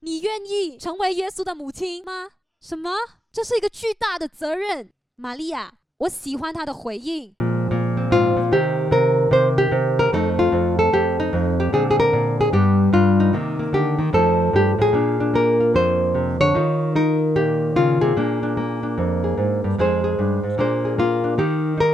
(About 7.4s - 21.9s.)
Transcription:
7.40 7.70 A#2 medium
7.40 8.50 F3 soft
7.40 8.51 G#3 medium
7.40 7.97 C4 soft
7.40 8.12 G#4 soft
7.71 8.35 A#2 medium
7.97 8.52 C4 soft
8.11 8.36 G#2 medium
8.11 8.52 F4 medium
8.37 8.51 A#2 medium
8.51 8.90 C3 medium
8.51 10.12 D#3 soft
8.51 10.11 D#4 soft
8.51 9.32 G4 medium
8.91 9.30 C3 medium
8.91 9.32 A#4 loud
9.31 9.70 C3 medium
9.31 9.48 C5 medium
9.58 10.12 G4 loud
9.72 10.10 C3 medium
9.99 10.13 A#4 loud
10.13 10.51 F2 medium
10.13 11.72 A3 soft
10.13 11.72 C4 soft
10.13 10.93 D#4 soft
10.13 10.28 A4 medium
10.39 10.78 F4 medium
10.52 10.92 F2 medium
10.79 11.33 A4 medium
10.93 11.32 F2 medium
10.93 11.18 G4 medium
11.20 11.59 D#4 loud
11.33 11.72 F2 medium
11.60 11.73 G4 medium
11.73 12.12 A#2 medium
11.73 12.52 D3 soft
11.73 12.54 G#3 soft
11.73 12.54 C4 soft
11.73 11.83 G#4 medium
11.91 11.99 G#4 medium
12.00 12.39 A#4 loud
12.13 12.51 A#2 medium
12.41 12.49 G#4 medium
12.53 12.92 G2 medium
12.53 13.32 G3 soft
12.53 13.32 B3 soft
12.53 12.93 G4 medium
12.93 13.31 G2 medium
12.93 13.34 F4 medium
13.20 14.00 D#4 medium
13.33 13.72 C3 medium
13.33 13.97 D#3 soft
13.33 13.58 A#3 soft
13.59 14.12 A#3 soft
13.73 13.99 D3 medium
13.73 14.14 G4 medium
13.99 14.13 D#3 medium
14.13 14.53 F2 medium
14.13 14.92 F3 soft
14.13 14.93 A3 soft
14.13 14.55 D#4 soft
14.13 14.94 A4 medium
14.53 14.78 G2 medium
14.53 14.71 G4 medium
14.79 14.94 A2 medium
14.79 15.60 G#4 loud
14.93 15.74 A#2 medium
14.93 15.33 A#3 soft
14.93 15.19 D4 soft
15.20 16.54 D4 soft
15.34 16.54 A#3 medium
15.34 15.75 A#4 medium
15.60 16.56 F4 soft
15.74 16.55 F2 medium
15.74 16.40 C5 medium
16.14 16.40 C3 medium
16.41 16.55 D3 medium
16.41 16.95 C#5 loud
16.55 18.16 D#3 medium
16.55 16.94 D#4 soft
16.55 17.36 F4 soft
16.96 18.14 D#4 medium
16.96 17.76 A#4 loud
17.36 18.14 A#2 medium
17.36 18.01 G4 medium
17.76 18.02 C#3 medium
17.76 18.16 F4 medium
18.01 18.16 C3 medium
18.01 19.22 G#4 medium
18.17 18.97 A#2 medium
18.17 18.56 A#3 soft
18.17 18.42 D4 soft
18.43 18.82 D4 soft
18.57 19.76 A#3 medium
18.83 19.76 D4 medium
18.98 19.37 F2 medium
19.24 19.76 G#4 soft
19.38 19.63 G#2 medium
19.64 19.78 G2 medium
19.78 20.18 F2 medium
19.78 20.57 G#3 medium
19.78 20.57 D#4 medium
19.78 20.03 G#4 medium
19.78 20.58 C5 medium
20.04 20.57 G#4 medium
20.19 20.43 G2 medium
20.43 20.58 G#2 medium
20.58 21.38 A#2 medium
20.58 20.98 A#3 soft
20.58 21.23 D4 soft
20.58 20.84 G#4 soft
20.58 20.99 C5 soft
20.85 21.37 G#4 soft
20.98 21.38 A#3 medium
20.98 21.39 F4 medium
21.24 21.37 D4 soft
21.38 21.94 D#3 medium
21.38 21.77 D#4 soft
21.38 21.94 G4 medium
21.78 21.94 D#4 medium
21.78 21.94 A#4 medium

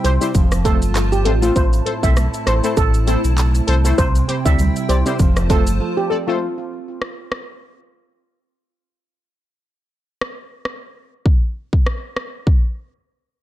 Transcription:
0.00 0.42 C3 medium
0.00 0.42 G3 medium
0.00 1.25 C4 medium
0.00 0.31 E4 medium
0.00 0.11 G4 medium
0.00 5.16 C5 medium
0.00 0.34 G5 medium
0.04 0.19 C2 medium
0.04 0.42 E4 medium
0.04 0.24 C5 medium
0.04 0.12 C5 medium
0.04 closed hi-hat medium
0.04 shaker medium
0.21 0.32 G3 medium
0.21 0.32 C4 medium
0.21 0.32 E4 medium
0.21 0.32 G4 medium
0.21 0.32 C5 medium
0.21 shaker medium
0.35 0.84 F1 loud
0.35 1.63 F3 medium
0.35 1.55 F4 medium
0.35 1.55 A5 medium
0.35 kick loud
0.35 shaker medium
0.52 cross-stick loud
0.52 shaker medium
0.64 0.78 A3 medium
0.64 2.16 A3 medium
0.64 0.78 C4 medium
0.64 0.79 F4 medium
0.64 0.76 A4 medium
0.64 0.79 A4 medium
0.64 0.79 C5 medium
0.64 kick loud
0.64 closed hi-hat medium
0.64 shaker medium
0.82 1.27 G1 medium
0.82 shaker medium
0.95 1.63 F4 medium
0.95 cross-stick medium
0.95 clap medium
0.95 shaker medium
1.12 1.21 G4 medium
1.12 shaker medium
1.12 shaker soft
1.25 1.51 A1 loud
1.25 1.86 C4 medium
1.25 1.32 A4 medium
1.25 1.33 C5 medium
1.25 closed hi-hat medium
1.25 high timbale medium
1.25 shaker medium
1.42 1.53 A3 medium
1.42 1.53 C4 medium
1.42 1.51 F4 medium
1.42 1.53 F4 medium
1.42 1.53 A4 medium
1.42 1.54 C5 medium
1.42 shaker medium
1.56 1.81 A1 loud
1.56 3.98 A2 medium
1.56 3.96 E4 medium
1.56 1.76 C5 loud
1.56 3.96 A5 medium
1.56 kick loud
1.56 shaker medium
1.73 shaker medium
1.86 2.77 C4 medium
1.86 1.93 A4 medium
1.86 1.93 C5 medium
1.86 closed hi-hat medium
1.86 shaker medium
2.02 2.29 B1 loud
2.02 2.14 A3 medium
2.02 2.14 C4 medium
2.02 2.14 E4 medium
2.02 2.14 A4 medium
2.02 2.14 C5 medium
2.02 2.23 E5 medium
2.02 kick medium
2.02 shaker medium
2.16 3.06 A3 medium
2.16 cross-stick loud
2.16 shaker medium
2.34 shaker medium
2.46 2.61 A1 medium
2.46 3.37 E4 medium
2.46 2.53 A4 medium
2.46 2.66 C5 medium
2.46 2.54 C5 medium
2.46 cross-stick loud
2.46 closed hi-hat medium
2.46 shaker medium
2.63 2.74 A3 medium
2.63 2.74 C4 medium
2.63 2.75 E4 medium
2.63 2.75 A4 medium
2.63 2.75 C5 medium
2.63 shaker medium
2.77 3.17 A1 loud
2.77 3.68 C4 medium
2.77 3.22 A4 loud
2.77 kick loud
2.77 shaker medium
2.94 shaker medium
3.07 3.21 A3 medium
3.07 4.05 A3 medium
3.07 3.21 C4 medium
3.07 3.21 E4 medium
3.07 3.21 A4 medium
3.07 3.21 C5 medium
3.07 closed hi-hat medium
3.07 shaker medium
3.24 3.61 B1 loud
3.24 shaker medium
3.38 4.05 E4 medium
3.38 clap medium
3.38 shaker medium
3.55 shaker medium
3.55 shaker soft
3.67 3.93 C2 loud
3.67 4.28 C4 medium
3.67 3.75 A4 medium
3.67 3.75 C5 loud
3.67 closed hi-hat medium
3.67 shaker medium
3.84 3.95 A3 medium
3.84 3.96 C4 medium
3.84 3.96 E4 medium
3.84 3.96 A4 medium
3.84 3.96 C5 medium
3.84 shaker medium
3.98 4.24 C2 loud
3.98 5.26 C3 medium
3.98 5.18 E4 medium
3.98 4.18 C5 loud
3.98 5.18 G5 medium
3.98 kick loud
3.98 shaker medium
4.15 shaker medium
4.28 6.10 C4 medium
4.28 4.35 G4 medium
4.28 4.36 C5 medium
4.28 closed hi-hat medium
4.28 shaker medium
4.45 4.71 D2 medium
4.45 4.56 G3 medium
4.45 4.56 C4 medium
4.45 4.56 E4 medium
4.45 4.57 G4 medium
4.45 4.57 A4 medium
4.45 4.65 E5 medium
4.45 kick medium
4.45 shaker medium
4.59 5.26 G3 medium
4.59 shaker medium
4.76 shaker medium
4.89 5.03 C2 medium
4.89 5.26 E4 medium
4.89 4.96 G4 medium
4.89 5.09 C5 medium
4.89 4.96 D5 medium
4.89 closed hi-hat medium
4.89 shaker medium
5.06 5.17 G3 medium
5.06 5.17 C4 medium
5.06 5.17 E4 medium
5.06 5.17 G4 medium
5.06 5.17 C5 medium
5.06 high timbale medium
5.06 shaker medium
5.19 5.68 F1 loud
5.19 6.48 F3 medium
5.19 6.40 F4 medium
5.19 6.40 C5 medium
5.19 6.40 A5 medium
5.19 kick medium
5.19 shaker medium
5.36 cross-stick loud
5.36 high timbale medium
5.36 shaker medium
5.49 5.63 A3 medium
5.49 6.98 A3 medium
5.49 5.63 C4 medium
5.49 5.63 F4 medium
5.49 5.61 A4 medium
5.49 5.64 A4 medium
5.49 5.64 C5 medium
5.49 kick loud
5.49 closed hi-hat medium
5.49 shaker medium
5.67 5.80 G1 medium
5.67 shaker medium
5.80 6.48 F4 medium
5.97 6.06 G4 medium
6.10 6.98 C4 medium
6.10 6.17 A4 medium
6.10 6.18 D5 medium
6.27 6.38 A3 medium
6.27 6.38 C4 medium
6.27 6.38 F4 medium
6.27 6.36 F4 medium
6.27 6.38 A4 medium
6.27 6.38 C5 medium
7.02 cross-stick medium
7.32 cross-stick medium
10.21 cross-stick medium
10.65 cross-stick medium
11.26 kick loud
11.73 kick medium
11.86 cross-stick medium
12.17 cross-stick medium
12.47 kick medium

